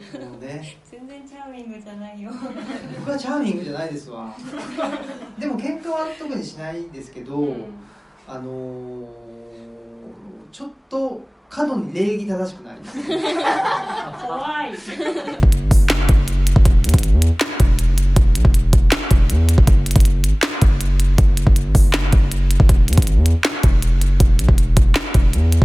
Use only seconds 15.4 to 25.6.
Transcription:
15.43 F#1, kick
15.52 closed hi-hat
15.62 G#1
15.71 F#1, kick, open hi-hat
15.90 snare, clap, closed hi-hat
16.09 F#1, kick, closed hi-hat
16.28 closed hi-hat
16.47 closed hi-hat
16.56 F#1, kick
16.65 E1, kick, closed hi-hat
16.84 E2, closed hi-hat
16.89 closed hi-hat
16.94 G#1, kick, closed hi-hat
16.98 closed hi-hat
17.03 closed hi-hat
17.13 E2
17.22 closed hi-hat
17.41 snare, clap, closed hi-hat
17.60 E1, kick, closed hi-hat
17.79 closed hi-hat
17.88 F#1
17.98 closed hi-hat
18.16 E1, kick, closed hi-hat
18.35 B1, closed hi-hat
18.45 E1, kick
18.54 closed hi-hat
18.73 E1, kick, closed hi-hat
18.92 snare, clap, closed hi-hat
19.11 E1, kick, closed hi-hat
19.30 E2, closed hi-hat
19.49 closed hi-hat
19.58 E1, kick
19.67 F#1, kick, closed hi-hat
19.86 closed hi-hat
19.91 closed hi-hat
19.96 F#1, kick, closed hi-hat
20.00 closed hi-hat
20.05 closed hi-hat
20.24 G#1, closed hi-hat
20.43 snare, clap, closed hi-hat
20.62 F#1, kick, closed hi-hat
20.81 closed hi-hat
21.00 closed hi-hat
21.18 F#1, kick, closed hi-hat
21.37 closed hi-hat
21.47 F#1, kick
21.56 closed hi-hat
21.65 G#1
21.75 F#1, kick, open hi-hat
21.94 snare, clap, closed hi-hat
22.13 F#1, kick, closed hi-hat
22.32 closed hi-hat
22.51 closed hi-hat
22.60 F#1, kick
22.69 E1, kick, closed hi-hat
22.88 E2, closed hi-hat
22.93 closed hi-hat
22.98 G#1, kick, closed hi-hat
23.02 closed hi-hat
23.07 closed hi-hat
23.16 E2
23.26 closed hi-hat
23.44 snare, clap, closed hi-hat
23.63 E1, kick, closed hi-hat
23.82 closed hi-hat
23.92 F#1
24.01 closed hi-hat
24.20 E1, kick, closed hi-hat
24.39 B1, closed hi-hat
24.49 E1, kick
24.58 closed hi-hat
24.77 E1, kick, closed hi-hat
24.95 snare, clap, closed hi-hat
25.14 E1, kick, closed hi-hat
25.33 E2, closed hi-hat
25.52 closed hi-hat
25.62 E1, kick

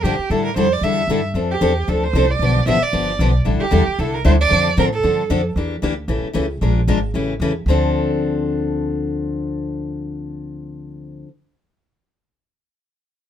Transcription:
0.03 G2 D3 F3 A#3 D4 G4
0.18 muted upright bass stroke
0.30 A2 D3 G3 D4 E4 A4
0.44 A#4
0.56 F2 D3 G3 D4 E4 A4 C5
0.72 D5
0.81 E2 D3 G3 D4 E4 A4 E5
1.08 G2 D3 G3 D4 E4 A4
1.34 F2 F3 C4 D4 A4
1.51 G4
1.61 E2 F3 C4 D4 A4
1.88 D2 F3 C4 D4 A4
2.04 C5
2.13 C2 F3 C4 D4 A4
2.30 D5
2.39 B1 D3 F3 B3 D4 G4
2.66 A1 D3 F3 B3 D4 G4 E5
2.81 D5, muted upright bass stroke
2.92 G1 D3 F3 B3 D4 G4
3.19 B1 D3 F3 B3 D4 G4
3.45 A1 D3 G3 D4 E4 A4
3.60 G4, muted upright bass stroke
3.71 E2 D3 G3 D4 E4 A4
3.87 muted upright bass stroke
3.99 C2 D3 G3 D4 E4 A4
4.14 A#4
4.25 D2 D3 G3 D4 E4 A4 C5
4.41 D5
4.49 F2 D3 F3 C4 D4 A4
4.77 A2 D3 F3 C4 D4 A4 A#4
4.92 A4
5.03 G2 D3 F3 C4 D4 A4
5.30 F2 D3 F3 C4 D4 A4
5.56 E2 E3 A#3 D4 G4
5.82 D2 E3 A#3 D4 G4
6.08 A1 C#3 E3 A3 C#4 G4
6.23 muted upright bass stroke
6.33 C#2 C#3 E3 A3 C#4 G4
6.61 A#1 F3 G#3 D4 F4 A#4
6.87 G#1 F3 G#3 D4 F4 A#4
7.14 A1 C#3 E3 A3 C#4 G4
7.40 E2 C#3 E3 A3 C#4 G4
7.66 D2 D3 F3 C4
7.70 D4 A4

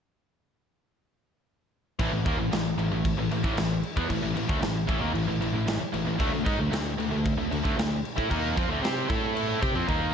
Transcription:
1.99 A1 A2 E3, kick, crash
2.11 A1 A2 E3
2.25 D#2 D#3 A#3, kick, crash
2.37 A1 A2 E3
2.51 A1 A2 E3, snare, crash
2.77 A1 A2 E3, crash
2.91 A1 A2 E3
3.05 kick, crash
3.17 A1 A2 E3
3.31 A1 A2 E3, crash
3.43 A1 A2 E3, kick
3.56 A1 A2 E3, snare, crash
3.83 crash
3.96 E2 E3 B3, kick
4.09 A1 A2 E3, kick, crash
4.22 A1 A2 E3
4.36 A1 A2 E3, crash
4.48 D2 D3 A3, kick
4.62 A1 A2 E3, snare, crash
4.87 A1 A2 E3, kick, crash
5.01 D#2 D#3 A#3
5.14 A1 A2 E3, crash
5.28 A1 A2 E3
5.40 A1 A2 E3, crash
5.54 A1 A2 E3
5.67 A1 A2 E3, snare, crash
5.82 muted distorted electric guitar stroke
5.94 A1 A2 E3, crash
6.07 A1 A2 E3
6.19 D2 D3 A3, kick, crash
6.33 D2 D3 A3
6.45 G#2 G#3 D#4, kick, crash
6.59 D2 D3 A3
6.72 D2 D3 A3, snare, crash
6.99 D2 D3 A3, crash
7.11 D2 D3 A3
7.26 kick, crash
7.38 D2 D3 A3
7.51 D2 D3 A3, crash
7.63 D2 D3 A3, kick
7.77 D2 D3 A3, snare, crash
8.05 crash
8.17 A2 A3 E4, kick
8.29 D#2 D#3 A#3 D#4, kick, crash
8.56 F2 F3 C4, kick, crash
8.69 D2 D3 A3
8.82 C3 C4 G4 C5, snare, crash
9.10 A2 A3 E4 A4, kick, crash
9.37 crash
9.62 C3 C4 G4, kick, crash
9.75 F2 F3 C4
9.89 D#2 D#3 A#3 D#4, kick

